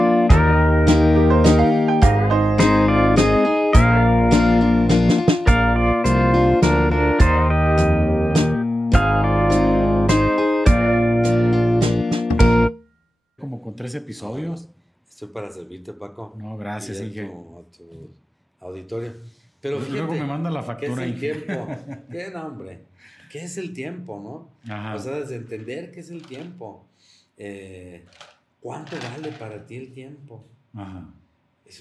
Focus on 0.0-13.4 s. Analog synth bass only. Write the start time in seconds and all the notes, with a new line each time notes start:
0.30 D#2
2.03 G#1
3.75 A#1
5.47 A#1
6.05 C2
6.62 D2
7.20 D#2
8.93 G#1
10.67 A#1
12.40 A#1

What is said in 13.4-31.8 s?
como con tres episodios. Estoy para servirte, Paco. No, gracias, Inge. A tu auditorio. Pero fíjate, Luego me manda la factura. ¿Qué es el tiempo? ¿Qué nombre? ¿Qué es el tiempo, no? Ajá. O sea, desde entender qué es el tiempo. Eh, ¿Cuánto vale para ti el tiempo? Ajá. Es